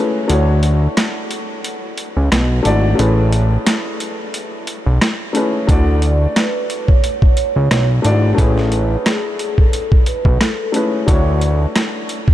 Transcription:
0.00 0.26 A3 medium
0.00 0.26 C#4 medium
0.00 0.27 E4 medium
0.00 0.27 G#4 medium
0.00 0.28 B4 medium
0.28 0.88 D2 loud
0.28 1.53 A3 medium
0.28 1.54 D4 medium
0.28 1.54 E4 medium
0.28 1.55 F#4 medium
0.28 closed hi-hat loud
0.32 1.55 C#5 medium
0.63 closed hi-hat medium
0.97 cross-stick medium
0.97 snare loud
0.97 closed hi-hat medium
1.31 closed hi-hat medium
1.65 closed hi-hat medium
1.98 closed hi-hat medium
2.17 2.30 C#2 medium
2.32 2.61 B1 medium
2.32 cross-stick medium
2.32 snare loud
2.32 closed hi-hat medium
2.63 2.95 G#1 medium
2.63 2.94 A3 medium
2.63 2.96 D4 medium
2.63 2.96 E4 medium
2.63 2.97 F#4 medium
2.63 closed hi-hat medium
2.67 2.97 D5 loud
2.95 4.22 A3 medium
2.95 4.23 C#4 medium
2.95 4.23 E4 medium
2.95 4.24 G#4 medium
2.95 closed hi-hat loud
2.99 3.58 A1 loud
2.99 4.24 B4 medium
3.33 closed hi-hat medium
3.67 cross-stick medium
3.67 snare loud
3.67 closed hi-hat medium
4.00 closed hi-hat medium
4.34 closed hi-hat medium
4.67 closed hi-hat medium
4.86 4.99 B1 medium
5.01 cross-stick medium
5.01 snare loud
5.01 closed hi-hat medium
5.33 5.65 A3 medium
5.33 5.66 C#4 medium
5.33 5.66 E4 medium
5.33 5.67 G#4 medium
5.33 5.67 B4 medium
5.33 closed hi-hat medium
5.67 6.27 D2 loud
5.67 6.93 A3 medium
5.67 6.93 D4 medium
5.67 6.94 E4 medium
5.67 6.94 F#4 medium
5.67 kick loud
5.67 closed hi-hat loud
5.71 6.95 D5 loud
6.02 6.32 D5 medium
6.02 closed hi-hat medium
6.36 6.86 B4 medium
6.36 cross-stick medium
6.36 snare loud
6.36 closed hi-hat loud
6.70 closed hi-hat medium
6.87 7.34 C#5 medium
6.87 kick medium
7.04 closed hi-hat medium
7.22 kick medium
7.36 7.86 C#5 medium
7.36 closed hi-hat medium
7.56 7.69 C#2 medium
7.71 8.00 B1 medium
7.71 cross-stick medium
7.71 snare loud
7.71 closed hi-hat medium
8.02 8.34 G#1 medium
8.02 8.33 A3 medium
8.02 8.35 D4 medium
8.02 8.35 E4 medium
8.02 8.36 F#4 medium
8.02 8.37 D5 loud
8.02 closed hi-hat medium
8.35 8.97 A1 loud
8.35 9.61 A3 medium
8.35 9.62 C#4 medium
8.35 9.62 E4 medium
8.35 9.63 G#4 medium
8.35 kick loud
8.35 closed hi-hat loud
8.39 9.63 B4 medium
8.57 snare soft
8.72 9.03 B4 medium
8.72 closed hi-hat medium
9.06 9.55 G#4 medium
9.06 cross-stick medium
9.06 snare loud
9.06 closed hi-hat medium
9.39 closed hi-hat medium
9.58 10.05 A4 medium
9.58 kick medium
9.73 closed hi-hat medium
9.92 kick medium
10.06 10.38 B4 medium
10.06 closed hi-hat medium
10.25 10.39 B1 medium
10.25 kick loud
10.41 10.71 A4 medium
10.41 cross-stick loud
10.41 snare loud
10.41 closed hi-hat medium
10.72 11.04 A3 medium
10.72 11.05 C#4 medium
10.72 11.05 E4 medium
10.72 11.06 G#4 medium
10.72 11.06 B4 medium
10.72 closed hi-hat medium
11.06 11.66 D2 loud
11.06 12.32 A3 medium
11.06 12.33 D4 medium
11.06 12.33 E4 medium
11.06 12.34 F#4 medium
11.06 kick loud
11.06 closed hi-hat loud
11.11 12.34 C#5 loud
11.41 closed hi-hat medium
11.76 cross-stick medium
11.76 snare loud
11.76 closed hi-hat loud
12.09 closed hi-hat medium
12.28 kick medium

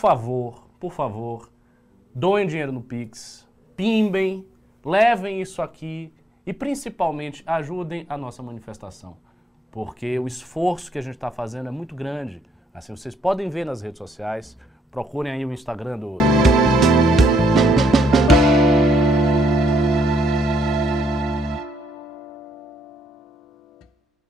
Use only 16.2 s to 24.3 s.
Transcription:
16.20 16.40 D2 medium
16.20 18.32 B2 soft
16.20 18.31 G3 medium
16.20 18.32 A3 soft
16.20 18.26 E4 medium
16.20 18.32 E4 medium
16.20 17.51 A4 medium
16.20 18.31 B4 medium
16.20 18.27 C5 medium
16.20 18.32 D5 loud
16.20 18.26 A5 medium
16.28 muted clean electric guitar stroke soft
16.44 16.64 B3 medium
16.44 16.64 G4 medium
16.44 16.64 A4 medium
16.44 16.64 E5 medium
16.44 kick medium
16.44 closed hi-hat medium
16.65 16.80 C2 medium
16.65 muted clean electric guitar stroke soft
16.82 17.14 E2 medium
16.82 17.01 B3 medium
16.82 17.01 G4 medium
16.82 17.01 A4 medium
16.82 17.01 E5 medium
16.82 closed hi-hat medium
17.02 muted clean electric guitar stroke soft
17.19 17.34 B3 soft
17.19 17.34 G4 medium
17.19 17.34 A4 medium
17.19 17.34 E5 medium
17.19 muted fingered electric bass stroke soft
17.19 kick medium
17.19 closed hi-hat medium
17.39 17.71 A1 medium
17.39 muted clean electric guitar stroke soft
17.56 17.75 B3 medium
17.56 17.75 G4 medium
17.56 17.75 A4 medium
17.56 17.76 E5 medium
17.56 snare medium
17.76 17.91 C2 medium
17.76 snare medium
17.93 18.25 C#2 medium
17.93 muted clean electric guitar stroke soft
17.93 snare medium
18.13 18.26 B3 soft
18.13 18.26 G4 soft
18.13 18.26 A4 soft
18.13 18.26 F5 soft
18.13 snare medium
18.28 21.54 D2 medium
18.28 21.51 D4 medium
18.28 21.79 D4 medium
18.28 21.53 F4 medium
18.28 21.54 F4 medium
18.28 21.81 F4 medium
18.28 21.54 B4 medium
18.28 21.54 E5 medium
18.28 21.54 A5 medium
18.28 kick loud
18.28 crash medium
18.32 21.82 B4 medium
18.32 21.56 E5 medium
18.32 21.84 E5 medium

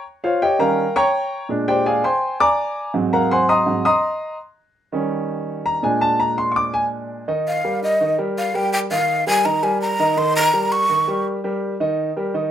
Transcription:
0.24 0.41 F4 medium
0.24 0.41 C5 medium
0.24 0.41 C#5 medium
0.24 0.41 F5 medium
0.42 0.60 G4 medium
0.42 0.60 C#5 medium
0.42 0.60 D#5 medium
0.42 0.59 G5 medium
0.59 0.83 D#3 medium
0.59 0.84 G3 soft
0.59 0.84 C#4 medium
0.59 0.93 A#4 medium
0.59 0.93 F5 medium
0.59 0.93 G5 medium
0.59 0.93 A#5 medium
0.96 1.46 C#5 medium
0.96 1.46 G5 medium
0.96 1.46 A#5 medium
0.96 1.46 C#6 loud
1.49 2.01 A#2 medium
1.49 2.01 G#3 medium
1.49 2.02 D4 medium
1.68 1.86 G4 medium
1.68 1.86 C5 medium
1.68 1.85 D5 medium
1.68 1.86 G5 medium
1.86 2.04 G#4 medium
1.86 2.04 D5 medium
1.86 2.04 F5 medium
1.86 2.03 G#5 medium
2.04 2.38 C5 medium
2.04 2.38 G5 medium
2.04 2.38 G#5 medium
2.04 2.38 C6 medium
2.40 2.91 D5 medium
2.40 2.91 G#5 medium
2.40 2.91 A#5 medium
2.40 2.91 D6 loud
2.94 3.65 G#2 medium
2.94 3.65 F#3 medium
2.94 3.66 C4 medium
3.13 3.31 A#4 medium
3.13 3.31 F5 medium
3.13 3.30 F#5 medium
3.13 3.30 A#5 medium
3.31 3.49 C5 medium
3.31 3.49 F#5 medium
3.31 3.49 G#5 medium
3.31 3.48 C6 loud
3.49 3.83 D#5 medium
3.49 3.83 A#5 medium
3.49 3.83 C6 medium
3.49 3.82 D#6 loud
3.66 3.83 G#2 medium
3.66 3.83 F#3 soft
3.66 3.83 C4 medium
3.85 4.36 D#5 medium
3.85 4.36 A#5 medium
3.85 4.36 C6 medium
3.85 4.35 D#6 loud
4.92 5.79 D#3 medium
4.92 5.79 G3 medium
4.92 5.80 C#4 medium
5.66 5.83 A#5 loud
5.83 7.24 A#2 medium
5.83 7.24 G#3 medium
5.83 7.24 D4 medium
5.83 6.01 G#5 medium
6.01 6.19 A5 loud
6.20 6.37 A#5 medium
6.38 6.55 C6 medium
6.52 6.54 C#6 medium
6.56 6.73 D6 loud
6.74 6.85 G#5 loud
7.28 7.58 D#3 medium
7.28 7.58 D#4 medium
7.28 7.58 D#5 medium
7.48 7.80 F5 medium
7.64 7.94 G3 medium
7.64 7.94 G4 medium
7.64 7.94 A#4 medium
7.84 8.17 D#5 medium
8.01 8.15 D#3 medium
8.01 8.15 D#4 medium
8.01 8.16 D#5 medium
8.18 8.48 G3 medium
8.18 8.48 G4 medium
8.18 8.48 A#4 medium
8.38 8.57 F5 medium
8.54 8.84 G3 medium
8.54 8.84 G4 medium
8.54 8.84 A#4 medium
8.54 8.72 G5 medium
8.73 8.79 G5 loud
8.91 9.20 D#3 medium
8.91 9.20 D#4 medium
8.91 9.21 D#5 medium
8.91 9.24 F5 medium
9.27 9.42 G3 medium
9.27 9.42 G4 medium
9.27 9.42 A#4 medium
9.27 9.47 G#5 loud
9.45 9.60 D#3 medium
9.45 9.60 D#4 medium
9.45 9.60 D#5 medium
9.45 9.65 A#5 loud
9.63 9.92 G3 medium
9.63 9.93 G4 medium
9.63 9.93 A#4 medium
9.63 9.81 G#5 medium
9.82 10.19 A#5 medium
9.99 10.14 D#3 medium
9.99 10.14 D#4 medium
9.99 10.15 D#5 medium
10.17 10.47 D#3 medium
10.17 10.47 D#4 medium
10.17 10.47 D#5 medium
10.17 10.35 C6 loud
10.36 10.74 A#5 loud
10.53 10.83 G3 medium
10.53 10.83 G4 medium
10.53 10.83 A#4 medium
10.72 11.26 C#6 loud
10.89 11.04 D#3 medium
10.89 11.05 D#4 medium
10.89 11.05 D#5 medium
11.08 11.37 G3 medium
11.08 11.38 G4 medium
11.08 11.38 A#4 medium
11.44 11.74 G3 medium
11.44 11.74 G4 medium
11.44 11.74 A#4 medium
11.80 12.10 D#3 medium
11.80 12.10 D#4 medium
11.80 12.10 D#5 medium
12.17 12.31 G3 medium
12.17 12.31 G4 medium
12.17 12.31 A#4 medium
12.34 12.49 D#3 medium
12.34 12.49 D#4 medium
12.34 12.49 D#5 medium

